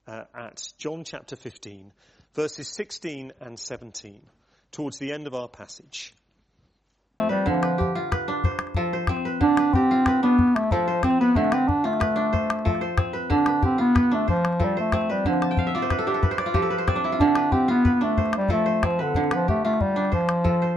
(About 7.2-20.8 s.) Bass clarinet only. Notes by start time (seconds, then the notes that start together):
7.30 G3
7.48 F3
9.43 D4
9.74 C4
10.23 B3
10.55 A3
10.72 F3
11.04 C4
11.20 B3
11.37 A3
11.53 C4
11.68 D4
11.86 A3
13.32 D4
13.65 C4
13.80 B3
14.15 A3
14.29 F3
14.63 G3
14.80 A3
15.11 G3
15.28 F3
17.21 D4
17.53 C4
17.70 B3
17.94 B3
18.04 A3
18.38 G3
18.52 A3
18.85 F3
19.02 D3
19.35 F3
19.50 A3
19.65 A3
19.82 G3
20.14 F3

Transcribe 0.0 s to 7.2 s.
uh, at John chapter 15 verses 16 and 17 towards the end of our passage